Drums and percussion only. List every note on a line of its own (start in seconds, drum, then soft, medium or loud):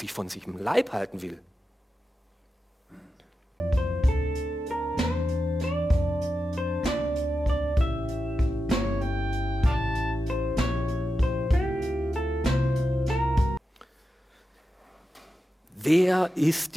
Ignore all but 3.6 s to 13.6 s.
3.72 kick medium
3.72 closed hi-hat medium
4.04 kick loud
4.04 closed hi-hat medium
4.35 closed hi-hat medium
4.66 closed hi-hat medium
4.97 snare loud
4.97 closed hi-hat medium
5.28 closed hi-hat medium
5.60 snare soft
5.60 closed hi-hat medium
5.90 kick loud
5.90 closed hi-hat medium
6.21 closed hi-hat medium
6.53 closed hi-hat medium
6.84 snare loud
6.84 closed hi-hat medium
7.16 closed hi-hat medium
7.46 kick medium
7.46 closed hi-hat medium
7.77 kick medium
7.77 closed hi-hat medium
8.08 closed hi-hat medium
8.39 kick medium
8.39 closed hi-hat medium
8.70 snare loud
8.70 closed hi-hat medium
9.01 closed hi-hat medium
9.32 closed hi-hat medium
9.63 kick loud
9.63 closed hi-hat medium
9.95 closed hi-hat medium
10.26 closed hi-hat medium
10.57 snare loud
10.57 closed hi-hat medium
10.88 closed hi-hat medium
11.19 kick medium
11.19 closed hi-hat medium
11.51 kick loud
11.51 closed hi-hat medium
11.82 closed hi-hat medium
12.13 closed hi-hat medium
12.44 snare loud
12.44 closed hi-hat medium
12.76 closed hi-hat medium
13.06 snare soft
13.06 closed hi-hat medium
13.37 kick loud
13.37 closed hi-hat medium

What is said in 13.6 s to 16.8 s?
Wer ist